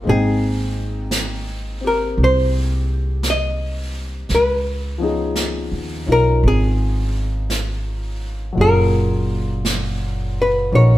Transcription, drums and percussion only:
0.05 brush sweep
1.11 brush sweep, snare, hi-hat pedal
2.18 brush sweep
3.23 brush sweep, snare, hi-hat pedal
4.29 brush sweep, snare
5.36 brush sweep, snare, hi-hat pedal
6.43 brush sweep
7.50 brush sweep, snare, hi-hat pedal
8.58 brush sweep
9.65 brush sweep, snare, hi-hat pedal
10.71 brush sweep

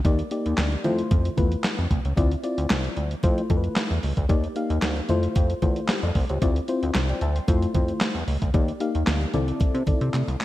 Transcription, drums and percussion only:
0.05 kick, closed hi-hat, muted conga
0.19 closed hi-hat
0.31 closed hi-hat
0.46 closed hi-hat
0.57 snare, clap, closed hi-hat, high conga
0.72 closed hi-hat
0.84 closed hi-hat, low conga
0.99 closed hi-hat
1.11 kick, closed hi-hat, muted conga, low conga
1.25 closed hi-hat
1.38 kick, closed hi-hat, muted conga, low conga
1.52 closed hi-hat
1.64 snare, clap, closed hi-hat, high conga
1.79 closed hi-hat
1.91 kick, closed hi-hat, high conga
2.05 closed hi-hat
2.17 kick, closed hi-hat, muted conga
2.31 closed hi-hat
2.44 closed hi-hat
2.58 closed hi-hat
2.70 snare, clap, closed hi-hat, high conga
2.84 closed hi-hat
2.97 closed hi-hat
3.11 closed hi-hat
3.23 kick, closed hi-hat, muted conga
3.38 closed hi-hat
3.50 kick, closed hi-hat, muted conga, low conga
3.64 closed hi-hat
3.76 snare, clap, closed hi-hat, high conga
3.91 closed hi-hat
4.03 open hi-hat, high conga
4.17 kick, closed hi-hat
4.29 kick, closed hi-hat, muted conga
4.44 closed hi-hat
4.56 closed hi-hat
4.70 closed hi-hat
4.82 snare, clap, closed hi-hat, high conga
4.96 closed hi-hat
5.09 closed hi-hat, low conga
5.23 closed hi-hat
5.35 kick, closed hi-hat, muted conga
5.50 closed hi-hat
5.62 kick, closed hi-hat, low conga
5.76 closed hi-hat
5.88 snare, clap, closed hi-hat, high conga
6.03 closed hi-hat
6.15 kick, open hi-hat, high conga
6.29 closed hi-hat
6.42 kick, closed hi-hat, muted conga
6.56 closed hi-hat
6.68 closed hi-hat
6.83 closed hi-hat
6.94 snare, clap, closed hi-hat, high conga
7.09 closed hi-hat
7.21 closed hi-hat
7.36 closed hi-hat
7.48 kick, closed hi-hat, muted conga
7.62 closed hi-hat
7.74 kick, closed hi-hat, muted conga, low conga
7.88 closed hi-hat
8.01 snare, clap, closed hi-hat, high conga
8.15 closed hi-hat
8.28 open hi-hat, high conga
8.42 kick, closed hi-hat
8.54 kick, closed hi-hat, muted conga
8.68 closed hi-hat
8.80 closed hi-hat
8.95 closed hi-hat
9.07 snare, clap, closed hi-hat, high conga
9.21 closed hi-hat
9.34 closed hi-hat, low conga
9.48 closed hi-hat
9.60 kick, closed hi-hat, muted conga
9.75 closed hi-hat
9.87 kick, closed hi-hat, muted conga, low conga
10.01 closed hi-hat
10.14 clap, closed hi-hat, high conga
10.27 closed hi-hat, high conga
10.40 clap, closed hi-hat, high conga

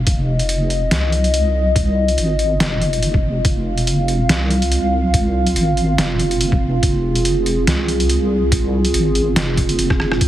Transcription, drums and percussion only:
0.07 kick, closed hi-hat
0.39 closed hi-hat
0.49 closed hi-hat
0.70 closed hi-hat
0.91 snare, closed hi-hat
1.12 closed hi-hat
1.24 closed hi-hat
1.34 closed hi-hat
1.76 kick, closed hi-hat
2.08 closed hi-hat
2.18 closed hi-hat
2.39 closed hi-hat
2.60 snare, closed hi-hat
2.82 closed hi-hat
2.93 closed hi-hat
3.03 closed hi-hat
3.14 kick
3.45 kick, closed hi-hat
3.78 closed hi-hat
3.87 closed hi-hat
4.08 closed hi-hat
4.29 snare, closed hi-hat
4.51 closed hi-hat
4.62 closed hi-hat
4.72 closed hi-hat
5.14 kick, closed hi-hat
5.47 closed hi-hat
5.56 closed hi-hat
5.77 closed hi-hat
5.98 snare, closed hi-hat
6.20 closed hi-hat
6.31 closed hi-hat
6.41 closed hi-hat
6.52 kick
6.83 kick, closed hi-hat
7.15 closed hi-hat
7.25 closed hi-hat
7.46 closed hi-hat
7.67 snare, closed hi-hat
7.88 closed hi-hat
8.00 closed hi-hat
8.10 closed hi-hat
8.52 kick, closed hi-hat
8.85 closed hi-hat
8.94 closed hi-hat
9.15 closed hi-hat
9.36 snare, closed hi-hat
9.57 kick, closed hi-hat
9.69 closed hi-hat
9.79 closed hi-hat
9.90 kick, cross-stick
10.00 cross-stick
10.12 cross-stick
10.21 kick, closed hi-hat

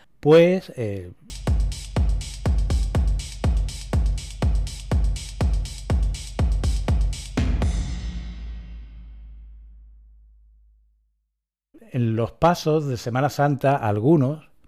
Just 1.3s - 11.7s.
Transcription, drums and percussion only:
1.35 closed hi-hat
1.47 kick, closed hi-hat
1.60 closed hi-hat
1.72 open hi-hat
1.85 closed hi-hat
1.96 kick, closed hi-hat
2.09 closed hi-hat
2.21 open hi-hat
2.34 closed hi-hat
2.46 kick, closed hi-hat
2.58 closed hi-hat
2.70 kick, open hi-hat
2.83 closed hi-hat
2.95 kick, closed hi-hat
3.08 closed hi-hat
3.19 open hi-hat
3.32 closed hi-hat
3.44 kick, closed hi-hat
3.57 closed hi-hat
3.69 open hi-hat
3.81 closed hi-hat
3.93 kick, closed hi-hat
4.06 closed hi-hat
4.18 open hi-hat
4.30 closed hi-hat
4.42 kick, closed hi-hat
4.55 closed hi-hat
4.67 open hi-hat
4.80 closed hi-hat
4.91 kick, closed hi-hat
5.04 closed hi-hat
5.16 open hi-hat
5.29 closed hi-hat
5.41 kick, closed hi-hat
5.53 closed hi-hat
5.65 open hi-hat
5.78 closed hi-hat
5.90 kick, closed hi-hat
6.03 closed hi-hat
6.14 open hi-hat
6.27 closed hi-hat
6.39 kick, closed hi-hat
6.52 closed hi-hat
6.64 kick, open hi-hat
6.76 closed hi-hat
6.88 kick, closed hi-hat
7.01 closed hi-hat
7.13 open hi-hat
7.26 closed hi-hat
7.37 kick, snare
7.62 kick, crash

